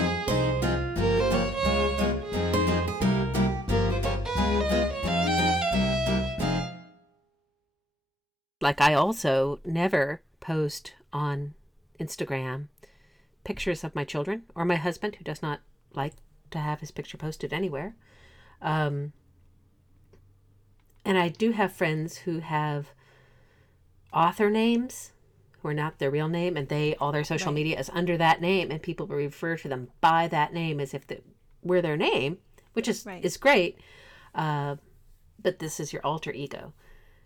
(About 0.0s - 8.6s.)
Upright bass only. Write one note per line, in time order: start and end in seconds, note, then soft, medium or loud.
0.00 0.14 F2 medium
0.27 0.82 C2 medium
0.96 1.50 G1 medium
1.63 2.18 C#2 medium
2.32 2.86 F2 medium
3.00 3.55 C2 medium
3.68 4.22 G1 medium
4.35 4.90 C#2 medium
5.03 5.57 F2 medium
5.71 6.25 C2 medium
6.38 6.58 F1 medium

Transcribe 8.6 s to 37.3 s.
Like I also never post on Instagram pictures of my children or my husband, who does not like to have his picture posted anywhere. Um, and I do have friends who have author names who are not their real name, and they all their social Right. media is under that name, and people refer to them by that name as if that were their name, which is Right. is great. Uh, but this is your alter ego,